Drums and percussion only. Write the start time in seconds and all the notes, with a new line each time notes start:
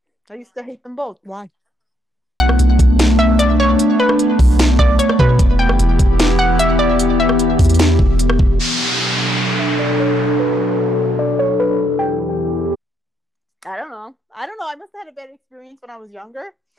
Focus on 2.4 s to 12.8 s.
2.49 cross-stick
2.59 closed hi-hat
2.79 kick, closed hi-hat
2.99 snare, closed hi-hat
3.39 closed hi-hat
3.79 closed hi-hat
4.09 cross-stick
4.19 closed hi-hat
4.39 kick, open hi-hat
4.59 snare, closed hi-hat
4.79 kick
4.99 closed hi-hat
5.09 cross-stick
5.19 kick
5.39 kick, closed hi-hat
5.69 cross-stick
5.79 closed hi-hat
5.99 kick, closed hi-hat
6.19 snare, closed hi-hat
6.59 closed hi-hat
6.99 closed hi-hat
7.29 cross-stick
7.39 closed hi-hat
7.59 kick, closed hi-hat, open hi-hat
7.64 closed hi-hat
7.69 closed hi-hat
7.74 closed hi-hat
7.79 snare, closed hi-hat
7.99 kick
8.19 closed hi-hat
8.30 cross-stick
8.39 kick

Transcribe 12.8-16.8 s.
I don't know. I don't know. I must have had a bad experience when I was younger.